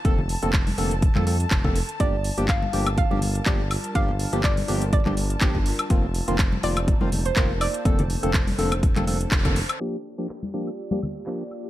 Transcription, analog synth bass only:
X:1
M:4/4
L:1/16
Q:"Swing 16ths" 1/4=123
K:Gm
V:1 name="Analog synth bass" clef=bass
F,,,2 z F,,,2 z F,,,2 z F,,2 z F,,,2 z2 | G,,,2 z G,,,2 z G,,,2 z G,,,2 z G,,,2 z2 | G,,,2 z G,,,2 z G,,,2 z G,,,2 z G,,,2 z2 | F,,,2 z F,,,2 z F,,,2 z F,,,2 z F,,,2 z2 |
F,,,2 z F,,,2 z F,,,2 z F,,,2 z F,,,2 z2 | z16 |]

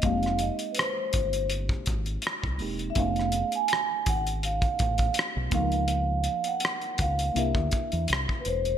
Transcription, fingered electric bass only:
X:1
M:4/4
L:1/16
Q:"Swing 16ths" 1/4=82
K:Db
V:1 name="Fingered electric bass" clef=bass
F,,,3 z3 =G,,,4 A,,,2 z C,, =E,,,2 | F,,,3 z3 ^G,,,4 =A,,,2 z =B,,, D,,2- | D,,3 z3 D,,2 C,, =D,, z =E,, C,, z =E,,,2 |]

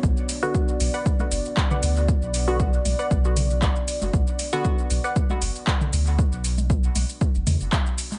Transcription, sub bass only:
X:1
M:4/4
L:1/16
Q:"Swing 16ths" 1/4=117
K:Bm
V:1 name="Sub bass" clef=bass
B,,, z4 z B,,, z3 F,,, z3 D,,2 | z B,,,4 z B,,, z B,,,4 z3 F,,, | B,,, z4 z B,,, z3 F,,, z3 D,,2 | z B,,,4 z B,,, z2 F,,, E,, F,,, z4 |]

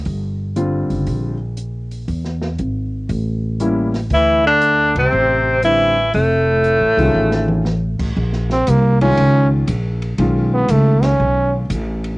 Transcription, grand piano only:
X:1
M:4/4
L:1/8
Q:"Swing" 1/4=118
K:F
V:1 name="Grand piano"
z2 [D,G,CF]3 z3 | z6 [G,B,^CE] z | z6 [D,G,CE] z | z3 [_E,^CF^G]3 z2 |
[K:Bbm] z3 [E,A,DF]3 z2 | [^D,A,^CF]4- [D,A,CF] z3 |]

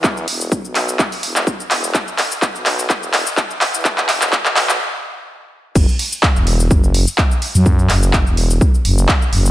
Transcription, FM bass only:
X:1
M:4/4
L:1/16
Q:"Swing 16ths" 1/4=126
K:E
V:1 name="FM bass" clef=bass
E,,2 E,,,3 B,,,3 z2 E,,,2 z2 E,,,2 | z4 z B,,,3 z6 z E,,- | E,,2 E,,,3 B,,,3 z8 | F,,, z4 E,,,3 F,,,3 z4 F,,- |
F,,2 F,,,3 E,,,3 z2 F,,,2 z2 F,,,2 |]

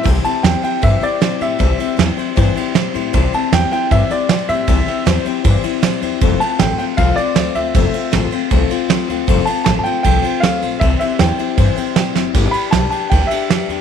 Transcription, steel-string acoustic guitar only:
X:1
M:4/4
L:1/8
Q:1/4=156
K:C
V:1 name="Steel-string acoustic guitar"
[C,E,G,CEc] [G,CEc] [G,CEc] [G,CEc] [C,E,G,CEc] [G,CEc] [G,CEc] [G,CEc] | [C,E,G,CEc] [G,CEc] [G,CEc] [G,CEc] [C,E,G,CEc] [G,CEc] [G,CEc] [G,CEc] | [C,E,G,CEc] [G,CEc] [G,CEc] [G,CEc] [C,E,G,CEc] [G,CEc] [G,CEc] [G,CEc] | [C,E,G,CEc] [G,CEc] [G,CEc] [G,CEc] [C,E,G,CEc] [G,CEc] [G,CEc] [G,CEc] |
[F,A,CFc] [CFc] [A,CFc] [CFc] [F,A,CFc] [CFc] [A,CFc] [CFc] | [F,A,CFc] [CFc] [A,CFc] [CFc] [F,A,CFc] [CFc] [A,CFc] [CFc] | [F,A,CFc] [CFc] [A,CFc] [CFc] [F,A,CFc] [CFc] [A,CFc] [CFc] | [C,E,G,CEc] [G,CEc] [G,CEc] [G,CEc] [C,E,G,CEc] [G,CEc] [G,CEc] [G,CEc] |
[G,DGB] [DGB] [DGB] [DGB] [G,DGB] [DGB] [G,DGB] [DGB] |]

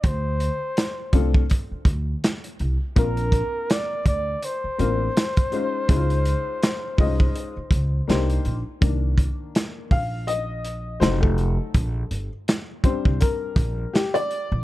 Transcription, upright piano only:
X:1
M:4/4
L:1/16
Q:"Swing 16ths" 1/4=82
K:Cdor
V:1 name="Upright piano"
z6 [A,CDFA]2 z8 | [B,CDFB]6 z4 [B,CDFB]2 z2 [_A,_DEFc]2 | [_A,_DE=EFc]6 [A,D_EFe]2 z4 [B,=DEGc]2 z2 | z6 f2 e4 c A3- |
A3 z3 c2 B4 G d3 |]
V:2 name="Upright piano"
z16 | z16 | z16 | [E,B,D]6 z6 [_G,A,E]4 |
z6 [G,CD]6 z4 |]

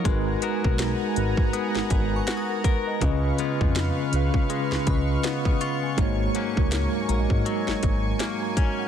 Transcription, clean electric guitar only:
X:1
M:4/4
L:1/8
Q:"Swing 16ths" 1/4=81
K:Abdor
V:1 name="Clean electric guitar"
A, [CGB]3 C2 G B | D, [A,CF]3 A,2 C F | A,, [G,B,D]3 G,2 B, D |]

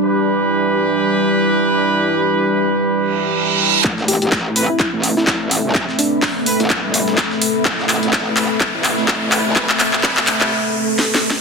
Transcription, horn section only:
X:1
M:4/4
L:1/16
Q:"Swing 16ths" 1/4=126
K:Am
V:1 name="Horn section"
[E,DGB]16- | [E,DGB]16 | z6 [CAB] z8 z | z6 [CAB] z8 z |
z6 [CAB] z6 z [CAB] z | [CAB] z3 [CAB] z8 z3 |]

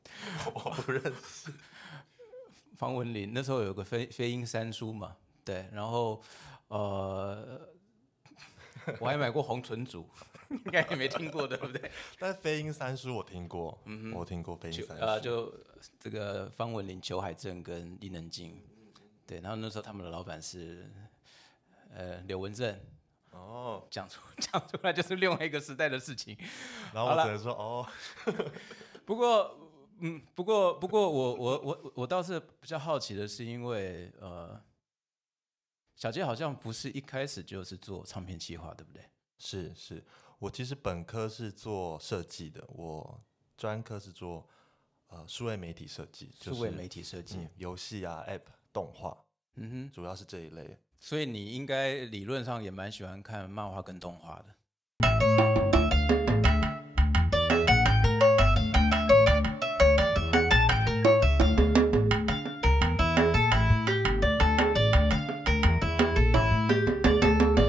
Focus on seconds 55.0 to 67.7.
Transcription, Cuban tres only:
X:1
M:4/4
L:1/8
Q:1/4=170
K:Dm
V:1 name="Cuban tres"
e ^c3 e f3 | e2 z3 d e ^f | g B ^c e f g e c | d z e ^c d e ^f a |
g B ^c e f3 z | z f2 B2 E2 A | E2 G2 d A2 d- | d f2 B2 E2 A |
E2 G2 d A2 d |]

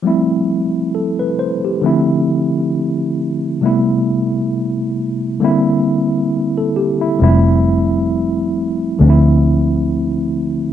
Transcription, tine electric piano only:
X:1
M:4/4
L:1/16
Q:"Swing 16ths" 1/4=67
K:Flyd
V:1 name="Tine electric piano"
z4 A B c G2 z6 z | z12 z A G E- | E z12 z3 |]
V:2 name="Tine electric piano"
[F,G,A,CE]8 [D,F,A,CE]8 | [C,G,A,B,E]8 [D,G,_B,CE]8 | [F,G,^G,A,CE]8 [D,F,A,CDE]8 |]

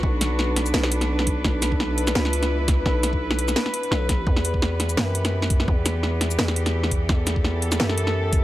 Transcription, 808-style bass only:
X:1
M:4/4
L:1/8
Q:"Swing 16ths" 1/4=170
K:Bm
V:1 name="808-style bass" clef=bass
B,,,4 B,,,4 | B,,,4 C,,4 | B,,,4 z2 B,,,2 | E,,4 F,,4 |
E,,4 E,,4 | E,,4 F,,4 |]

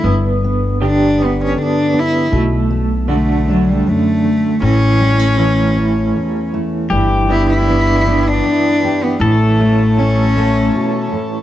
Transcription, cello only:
X:1
M:3/4
L:1/16
Q:1/4=79
K:Glyd
V:1 name="Cello"
z4 D2 B, C D2 E2 | z4 A,2 F, G, A,4 | C8- C2 z2 | z2 E E4 D4 B, |
A,4 C6 z2 |]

